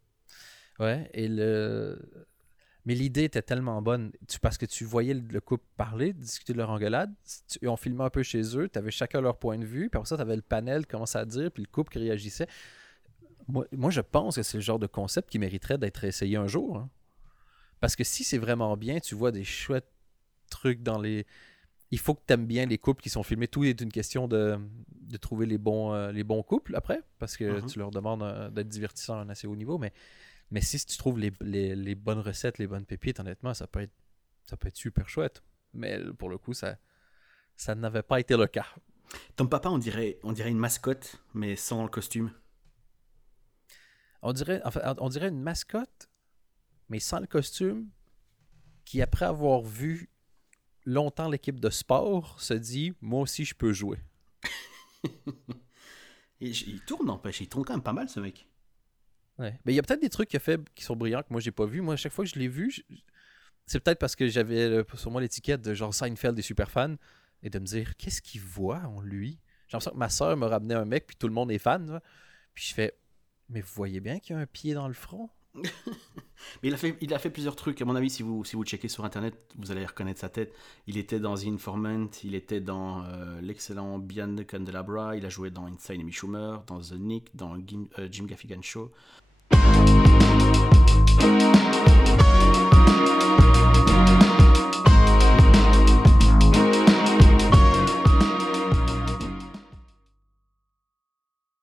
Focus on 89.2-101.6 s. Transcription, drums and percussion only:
89.53 kick loud
89.53 closed hi-hat medium
89.74 closed hi-hat soft
89.87 closed hi-hat medium
90.05 kick loud
90.05 closed hi-hat medium
90.20 snare loud
90.20 closed hi-hat medium
90.40 closed hi-hat soft
90.54 closed hi-hat medium
90.72 kick medium
90.72 closed hi-hat medium
90.88 closed hi-hat medium
91.07 closed hi-hat medium
91.21 closed hi-hat medium
91.40 closed hi-hat medium
91.54 snare loud
91.54 closed hi-hat medium
91.73 closed hi-hat medium
91.86 kick medium
91.86 closed hi-hat medium
92.06 closed hi-hat medium
92.20 kick loud
92.20 closed hi-hat medium
92.40 closed hi-hat soft
92.54 closed hi-hat medium
92.72 kick loud
92.72 closed hi-hat medium
92.87 snare loud
92.87 closed hi-hat loud
93.06 closed hi-hat soft
93.21 closed hi-hat medium
93.38 kick medium
93.38 closed hi-hat medium
93.54 closed hi-hat medium
93.74 closed hi-hat medium
93.87 closed hi-hat medium
94.07 closed hi-hat medium
94.21 snare loud
94.21 closed hi-hat medium
94.39 kick medium
94.39 snare soft
94.39 closed hi-hat medium
94.55 closed hi-hat medium
94.73 closed hi-hat medium
94.87 kick loud
94.87 closed hi-hat medium
95.07 closed hi-hat soft
95.21 closed hi-hat medium
95.39 kick loud
95.39 closed hi-hat medium
95.54 snare loud
95.54 closed hi-hat loud
95.73 closed hi-hat soft
95.87 closed hi-hat medium
96.05 kick medium
96.05 closed hi-hat medium
96.21 closed hi-hat medium
96.41 closed hi-hat medium
96.54 closed hi-hat medium
96.73 closed hi-hat medium
96.87 snare loud
96.87 closed hi-hat loud
97.06 closed hi-hat medium
97.20 kick medium
97.20 closed hi-hat medium
97.39 closed hi-hat medium
97.53 kick loud
97.53 closed hi-hat loud
97.74 closed hi-hat soft
97.87 closed hi-hat medium
98.05 kick loud
98.05 closed hi-hat medium
98.21 snare loud
98.21 closed hi-hat loud
98.40 closed hi-hat soft
98.54 closed hi-hat medium
98.72 kick medium
98.72 closed hi-hat medium
98.88 closed hi-hat medium
99.08 closed hi-hat medium
99.21 closed hi-hat medium
99.40 closed hi-hat medium
99.54 snare loud
99.54 closed hi-hat medium
99.72 kick medium
99.72 snare soft
99.72 closed hi-hat medium
99.88 closed hi-hat medium
100.06 closed hi-hat medium

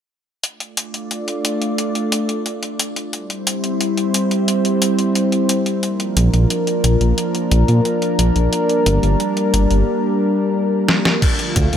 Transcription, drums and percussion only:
0.44 closed hi-hat medium
0.60 closed hi-hat soft
0.77 closed hi-hat medium
0.94 closed hi-hat soft
1.11 closed hi-hat medium
1.28 closed hi-hat soft
1.45 closed hi-hat medium
1.62 closed hi-hat soft
1.78 closed hi-hat medium
1.95 closed hi-hat soft
2.12 closed hi-hat medium
2.29 closed hi-hat soft
2.46 closed hi-hat medium
2.63 closed hi-hat soft
2.79 closed hi-hat medium
2.96 closed hi-hat soft
3.13 closed hi-hat medium
3.30 closed hi-hat soft
3.47 closed hi-hat medium
3.64 closed hi-hat soft
3.81 closed hi-hat medium
3.97 closed hi-hat soft
4.14 closed hi-hat medium
4.31 closed hi-hat soft
4.48 closed hi-hat medium
4.65 closed hi-hat soft
4.82 closed hi-hat medium
4.99 closed hi-hat soft
5.15 closed hi-hat medium
5.32 closed hi-hat soft
5.49 closed hi-hat medium
5.66 closed hi-hat soft
5.83 closed hi-hat medium
6.00 closed hi-hat soft
6.17 closed hi-hat medium
6.34 closed hi-hat soft
6.50 closed hi-hat medium
6.67 closed hi-hat soft
6.84 closed hi-hat medium
7.01 closed hi-hat soft
7.18 closed hi-hat medium
7.35 closed hi-hat soft
7.51 closed hi-hat medium
7.68 closed hi-hat soft
7.85 closed hi-hat medium
8.02 closed hi-hat soft
8.19 closed hi-hat medium
8.36 closed hi-hat soft
8.53 closed hi-hat medium
8.69 closed hi-hat soft
8.86 closed hi-hat medium
9.03 closed hi-hat soft
9.20 closed hi-hat medium
9.37 closed hi-hat soft
9.54 closed hi-hat medium
9.71 closed hi-hat soft
10.89 snare medium
11.05 snare medium
11.22 kick loud
11.22 closed hi-hat medium
11.22 crash medium
11.39 closed hi-hat soft
11.56 kick loud
11.56 closed hi-hat medium
11.73 closed hi-hat soft

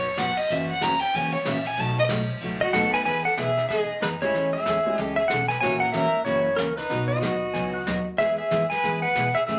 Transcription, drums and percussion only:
0.17 snare medium
0.17 hi-hat pedal medium
0.17 ride medium
0.38 ride medium
0.50 ride medium
0.81 snare medium
0.81 hi-hat pedal medium
0.81 ride medium
1.01 ride medium
1.14 ride medium
1.45 snare medium
1.45 hi-hat pedal medium
1.45 ride medium
1.65 ride medium
1.77 ride medium
2.09 snare medium
2.09 hi-hat pedal medium
2.09 ride medium
2.29 ride medium
2.41 ride medium
2.73 snare medium
2.73 hi-hat pedal medium
2.73 ride medium
2.93 ride medium
3.06 brush sweep medium
3.06 snare soft
3.37 snare medium
3.37 hi-hat pedal medium
3.57 snare soft
3.70 brush sweep soft
3.70 snare soft
4.02 snare medium
4.02 hi-hat pedal medium
4.22 snare soft
4.34 brush sweep medium
4.34 snare soft
4.66 snare medium
4.66 hi-hat pedal medium
4.98 brush sweep soft
4.98 snare soft
5.30 snare medium
5.30 hi-hat pedal medium
5.50 snare soft
5.62 brush sweep soft
5.62 snare soft
5.94 snare medium
5.94 hi-hat pedal medium
6.26 brush sweep soft
6.26 snare soft
6.58 snare medium
6.58 hi-hat pedal medium
6.78 snare soft
6.90 brush sweep medium
6.90 snare soft
7.22 snare medium
7.22 hi-hat pedal medium
7.54 brush sweep medium
7.54 snare soft
7.87 snare medium
7.87 hi-hat pedal medium
8.19 brush sweep soft
8.19 snare soft
8.51 snare medium
8.51 hi-hat pedal medium
8.71 snare soft
8.83 brush sweep soft
8.83 snare soft
9.16 snare medium
9.16 hi-hat pedal medium
9.48 brush sweep medium
9.48 snare soft

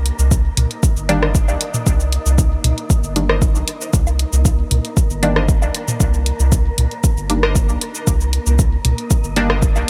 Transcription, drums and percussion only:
0.06 closed hi-hat medium
0.19 cabasa soft
0.31 kick loud
0.31 cabasa medium
0.57 closed hi-hat medium
0.57 mid tom medium
0.71 closed hi-hat soft
0.83 kick loud
0.83 cabasa medium
0.97 cabasa soft
1.09 closed hi-hat medium
1.23 cross-stick medium
1.35 kick loud
1.35 cabasa medium
1.48 cabasa soft
1.48 low woodblock medium
1.61 closed hi-hat medium
1.74 mid tom medium
1.74 cabasa soft
1.87 kick loud
1.87 cabasa medium
2.00 cabasa soft
2.12 closed hi-hat medium
2.26 cabasa soft
2.38 kick loud
2.38 cabasa medium
2.64 closed hi-hat medium
2.64 mid tom medium
2.78 closed hi-hat soft
2.90 kick loud
2.90 cabasa medium
3.04 cabasa soft
3.16 closed hi-hat medium
3.29 cross-stick medium
3.42 kick loud
3.42 cabasa medium
3.55 cabasa soft
3.68 closed hi-hat medium
3.81 cabasa soft
3.93 kick loud
3.93 cabasa medium
4.07 cabasa soft
4.07 low woodblock medium
4.19 closed hi-hat medium
4.33 cabasa soft
4.45 kick loud
4.45 cabasa medium
4.71 closed hi-hat medium
4.71 mid tom medium
4.85 closed hi-hat soft
4.97 kick loud
4.97 cabasa medium
5.10 cabasa soft
5.23 closed hi-hat medium
5.36 cross-stick medium
5.49 kick loud
5.49 cabasa medium
5.62 cabasa soft
5.62 low woodblock medium
5.75 closed hi-hat medium
5.88 mid tom medium
5.88 cabasa soft
6.00 kick loud
6.00 cabasa medium
6.14 cabasa soft
6.26 closed hi-hat medium
6.40 cabasa soft
6.52 kick loud
6.52 cabasa medium
6.78 closed hi-hat medium
6.78 mid tom medium
6.91 closed hi-hat soft
7.04 kick loud
7.04 cabasa medium
7.17 cabasa soft
7.30 closed hi-hat medium
7.43 cross-stick medium
7.55 kick loud
7.55 cabasa medium
7.69 cabasa soft
7.81 closed hi-hat medium
7.95 cabasa soft
8.07 kick loud
8.07 cabasa medium
8.21 cabasa soft
8.33 closed hi-hat medium
8.47 cabasa soft
8.59 kick loud
8.59 cabasa medium
8.85 closed hi-hat medium
8.85 mid tom medium
8.98 closed hi-hat soft
9.11 kick loud
9.11 cabasa medium
9.24 cabasa soft
9.36 closed hi-hat medium
9.50 cross-stick medium
9.62 kick loud
9.62 cabasa medium
9.76 cabasa soft
9.76 low woodblock medium

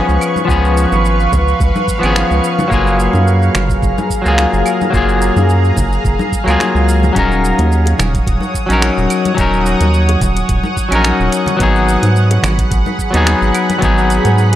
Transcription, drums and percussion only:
0.09 shaker soft
0.21 claves medium
0.21 shaker medium
0.36 high conga medium
0.36 shaker soft
0.49 kick loud
0.49 shaker soft
0.65 shaker soft
0.77 shaker medium
0.92 high conga medium
0.92 shaker soft
1.05 shaker soft
1.20 shaker soft
1.32 kick loud
1.32 low conga medium
1.32 shaker medium
1.48 shaker soft
1.60 kick loud
1.60 shaker soft
1.76 high conga medium
1.76 shaker soft
1.88 kick medium
1.88 shaker medium
2.03 claves medium
2.03 shaker soft
2.16 finger snap medium
2.16 high conga medium
2.16 shaker soft
2.31 shaker soft
2.44 shaker medium
2.59 high conga medium
2.59 low conga medium
2.59 shaker soft
2.71 kick loud
2.71 shaker soft
2.87 shaker soft
3.00 shaker medium
3.13 high conga medium
3.13 shaker soft
3.28 shaker soft
3.43 shaker soft
3.54 finger snap medium
3.54 high conga medium
3.54 low conga medium
3.54 claves medium
3.54 shaker medium
3.70 kick loud
3.70 shaker soft
3.82 kick loud
3.82 shaker soft
3.98 high conga loud
3.98 shaker soft
4.10 kick medium
4.10 shaker medium
4.26 shaker soft
4.38 finger snap medium
4.38 high conga medium
4.38 shaker soft
4.54 shaker soft
4.66 claves medium
4.66 shaker medium
4.81 high conga medium
4.81 shaker soft
4.93 kick loud
4.93 shaker soft
5.09 shaker soft
5.22 shaker medium
5.37 high conga medium
5.37 shaker soft
5.49 shaker soft
5.65 shaker soft
5.76 kick loud
5.76 low conga medium
5.76 shaker medium
5.93 shaker soft
6.05 kick loud
6.05 shaker soft
6.19 high conga medium
6.19 shaker soft
6.32 kick medium
6.32 shaker medium
6.48 claves medium
6.48 shaker soft
6.60 finger snap medium
6.60 high conga medium
6.60 shaker soft
6.76 shaker soft
6.89 shaker medium
7.03 high conga medium
7.03 low conga medium
7.03 shaker soft
7.16 kick loud
7.16 closed hi-hat soft
7.16 shaker soft
7.32 shaker soft
7.44 shaker medium
7.58 closed hi-hat soft
7.58 high conga medium
7.58 shaker soft
7.72 shaker soft
7.86 closed hi-hat medium
7.86 high bongo medium
7.86 shaker soft
7.98 finger snap medium
7.98 closed hi-hat soft
7.98 high conga medium
7.98 low conga medium
7.98 claves medium
7.98 shaker medium
8.14 kick loud
8.14 closed hi-hat soft
8.14 shaker soft
8.27 kick loud
8.27 closed hi-hat soft
8.27 shaker soft
8.40 high conga medium
8.40 shaker soft
8.54 kick medium
8.54 shaker medium
8.70 closed hi-hat soft
8.70 shaker soft
8.82 finger snap medium
8.82 closed hi-hat medium
8.82 high bongo soft
8.82 high conga medium
8.82 shaker soft
8.98 shaker soft
9.10 closed hi-hat soft
9.10 claves medium
9.10 shaker medium
9.25 closed hi-hat soft
9.25 high conga medium
9.25 shaker soft
9.38 kick loud
9.38 closed hi-hat medium
9.38 shaker soft
9.53 shaker soft
9.66 shaker medium
9.81 closed hi-hat soft
9.81 high conga medium
9.81 shaker soft
9.94 shaker soft
10.09 closed hi-hat medium
10.09 high bongo medium
10.09 shaker soft
10.21 kick loud
10.21 closed hi-hat soft
10.21 low conga medium
10.21 shaker medium
10.36 closed hi-hat soft
10.36 high bongo soft
10.36 shaker soft
10.49 kick loud
10.49 closed hi-hat soft
10.49 shaker soft
10.64 high conga medium
10.64 shaker soft
10.77 kick medium
10.77 shaker medium
10.92 closed hi-hat soft
10.92 claves medium
10.92 shaker soft
11.04 finger snap medium
11.04 closed hi-hat medium
11.04 high conga medium
11.04 shaker soft
11.20 shaker soft
11.32 closed hi-hat medium
11.32 shaker medium
11.46 closed hi-hat soft
11.46 high conga medium
11.46 low conga medium
11.46 shaker soft
11.60 kick loud
11.60 closed hi-hat medium
11.60 shaker soft
11.76 shaker soft
11.89 shaker medium
12.02 closed hi-hat soft
12.02 high conga medium
12.02 shaker soft
12.16 shaker soft
12.31 closed hi-hat medium
12.31 high bongo medium
12.31 shaker soft
12.43 finger snap medium
12.43 closed hi-hat soft
12.43 high conga medium
12.43 low conga medium
12.43 claves medium
12.43 shaker medium
12.58 kick medium
12.58 closed hi-hat soft
12.58 shaker soft
12.71 kick loud
12.71 closed hi-hat medium
12.71 shaker soft
12.86 high conga medium
12.86 shaker soft
12.99 kick medium
12.99 shaker medium
13.14 closed hi-hat soft
13.14 shaker soft
13.27 finger snap medium
13.27 closed hi-hat medium
13.27 high bongo medium
13.27 high conga medium
13.27 shaker soft
13.42 shaker soft
13.55 closed hi-hat medium
13.55 claves medium
13.55 shaker medium
13.70 closed hi-hat soft
13.70 high conga medium
13.70 shaker soft
13.82 kick loud
13.82 closed hi-hat medium
13.82 shaker soft
13.98 shaker soft
14.10 closed hi-hat soft
14.10 shaker medium
14.25 closed hi-hat soft
14.25 high conga medium
14.25 shaker soft
14.38 shaker soft

